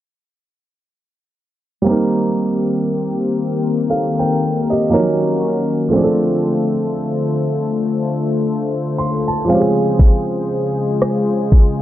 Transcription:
1.82 analog synth pad D#3 A#3 C4 G4 A#4, grand piano G3 A#3
1.86 grand piano C4 D#4
1.91 grand piano A#4
3.90 grand piano A4 F5
4.19 grand piano A#4 G5
4.70 grand piano G4 D#5
4.89 grand piano F3 A#3 C#4 D#4, analog synth pad C#4 F#4
4.94 grand piano F#3 A#4
5.89 grand piano F3 A3, analog synth pad A3 A4
5.93 analog synth pad D3 F4 C5, grand piano C4 D4
5.98 grand piano G#4
6.04 grand piano A4
8.98 grand piano C6
9.28 grand piano A5
9.45 analog synth pad C#3 G#3 G#4, grand piano F3 G#3
9.49 grand piano C4 C#4 F5
9.54 grand piano G4
9.60 grand piano G#4
9.99 kick
11.02 cross-stick
11.52 kick

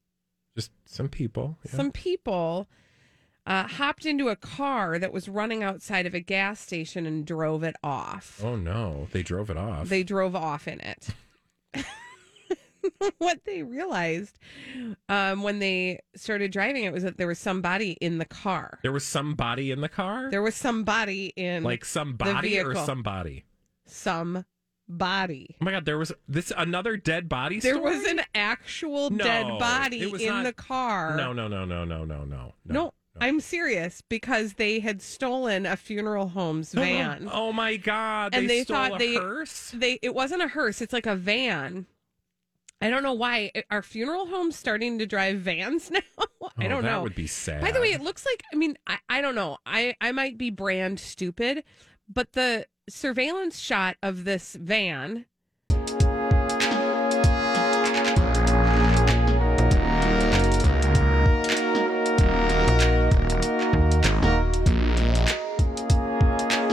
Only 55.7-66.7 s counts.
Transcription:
Already playing: ambient pad G#4 C#5 D#5 A#5
55.70 horn section A#3 C#4 F4 G#4
55.87 closed hi-hat
56.00 kick, closed hi-hat
56.31 kick
56.49 closed hi-hat
56.62 clap, closed hi-hat
56.71 snare
56.93 horn section A#3 C#4 F4 G#4
57.11 closed hi-hat
57.24 kick, closed hi-hat
57.55 snare, closed hi-hat
57.73 closed hi-hat
57.86 clap, closed hi-hat
57.96 clap
58.06 clap
58.16 detuned saw bass A#1, horn section A#3 C#4 F4 G#4, kick, closed hi-hat
58.35 closed hi-hat
58.47 closed hi-hat
58.66 clap
58.69 clap
58.72 clap
58.75 clap
58.78 clap
58.83 clap
58.87 clap
58.92 clap
58.97 closed hi-hat
59.09 fm bass A#1, clap
59.27 snare
59.40 horn section A#3 D#4 F#4 A#4
59.58 fm bass A#1, closed hi-hat
59.71 detuned saw bass D#1, ambient pad F#4, kick, closed hi-hat
60.02 snare, closed hi-hat
60.21 closed hi-hat
60.33 fm bass F#1, clap, closed hi-hat
60.39 closed hi-hat
60.44 closed hi-hat
60.52 closed hi-hat
60.54 closed hi-hat
60.60 detuned saw bass C#2, ambient pad D#5, closed hi-hat
60.64 horn section A#3 D#4 F#4 A#4, kick, closed hi-hat
60.82 closed hi-hat
60.95 kick, closed hi-hat
61.26 kick
61.44 closed hi-hat
61.50 clap
61.57 closed hi-hat
61.75 snare
61.88 horn section A#3 D#4 F#4 A#4
62.06 closed hi-hat
62.18 detuned saw bass D#1, kick, closed hi-hat
62.49 snare, closed hi-hat
62.68 fm bass A#1, closed hi-hat
62.80 clap, closed hi-hat
63.11 detuned saw bass D#1, horn section A#3 D#4 F#4 A#4, kick, closed hi-hat
63.30 closed hi-hat
63.42 closed hi-hat
63.61 clap
63.73 fm bass D#2, kick
63.92 closed hi-hat
64.04 detuned saw bass G#1, clap, closed hi-hat
64.22 fm bass D#1, horn section A#3 D#4 F#4 A#4, snare
64.54 closed hi-hat
64.66 detuned saw bass A#1, ambient pad G#4, kick, closed hi-hat
64.97 ambient pad A#5, snare, closed hi-hat
65.15 closed hi-hat
65.28 clap, closed hi-hat
65.59 horn section A#3 C#4 F4 G#4, ambient pad C#5, kick, closed hi-hat
65.77 closed hi-hat
65.90 kick, closed hi-hat
66.21 kick
66.39 closed hi-hat
66.52 clap, closed hi-hat
66.70 snare

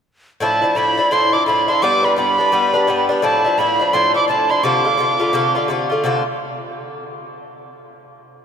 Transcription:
0.40 bouzouki A2 F3 D4 E4, tin whistle A5
0.62 bouzouki F3 D4 E4
0.75 bouzouki A2 F3 D4 E4, tin whistle B5
0.97 bouzouki F3 D4 E4
1.11 bouzouki A2 F3 D4 E4, tin whistle C6
1.33 bouzouki F3 D4 E4, tin whistle D6
1.46 bouzouki A2 F3 D4 E4, tin whistle B5
1.68 bouzouki F3 D4 E4, tin whistle C6
1.82 bouzouki G2 G3 B3 D4, tin whistle D6
2.03 bouzouki G3 B3 D4, tin whistle B5
2.16 bouzouki G2 G3 B3 D4, tin whistle B5
2.38 bouzouki G3 B3 D4
2.52 bouzouki G2 G3 B3 D4
2.74 bouzouki G3 B3 D4
2.87 bouzouki G2 G3 B3 D4
3.09 bouzouki G3 B3 D4
3.22 bouzouki A2 F3 D4 E4, tin whistle A5
3.45 bouzouki F3 D4 E4
3.58 bouzouki A2 F3 D4 E4, tin whistle B5
3.79 bouzouki F3 D4 E4
3.93 bouzouki A2 F3 D4 E4, tin whistle C6
4.14 bouzouki F3 D4 E4, tin whistle D6
4.28 bouzouki A2 F3 D4 E4, tin whistle A5
4.50 bouzouki F3 D4 E4, tin whistle C6
4.63 bouzouki C3 D3 A3 F4, tin whistle D6
4.85 bouzouki D3 A3 F4
4.97 bouzouki C3 D3 A3 F4
5.19 bouzouki D3 A3 F4
5.33 bouzouki C3 D3 A3 F4
5.55 bouzouki D3 A3 F4
5.68 bouzouki C3 D3 A3 F4
5.90 bouzouki D3 A3 F4
6.04 bouzouki C3 D3 A3 F4

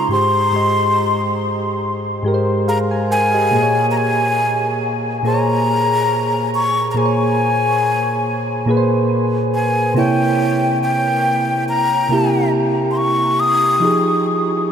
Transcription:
Already playing: synth keys C#3 G#3 D#4 F4 C5, flute A#5
0.09 synth keys G#2 G#3 G4, flute C6
0.13 synth keys C5
0.51 synth keys G#2 G#3 G4
0.56 synth keys D#5
2.23 synth keys G#2 G#3 G4
2.28 synth keys A#4
2.34 synth keys C5
2.68 synth keys G#4 F5, flute A#5
2.91 synth keys C5 G#5
3.11 synth keys A#4 G5, flute G#5
3.34 synth keys G4 D#5
3.51 synth keys A#2 A#3 G#4
3.56 synth keys C5
3.63 synth keys C#5
3.91 flute A#5
3.98 flute G#5
5.23 synth keys A#2 A#3 G#4, flute A#5
5.28 synth keys C5
5.34 synth keys C#5
6.55 flute C#6
6.91 synth keys A#2, flute A#5
6.96 synth keys A#3 G#4 C5, flute G#5
7.05 synth keys C#5
8.66 synth keys A#2 A#3 G#4
8.70 synth keys B4
8.77 synth keys C5
9.55 flute G#5
9.94 synth keys C3 A#3 E4, flute G5
9.99 synth keys C#5
10.83 flute G5
11.69 flute A#5
12.09 synth keys C3 A#3 E4
12.14 synth keys G4
12.91 flute C6
12.97 flute C#6
13.40 flute D#6
13.80 synth keys F3 D#4 G4
13.85 synth keys G#4

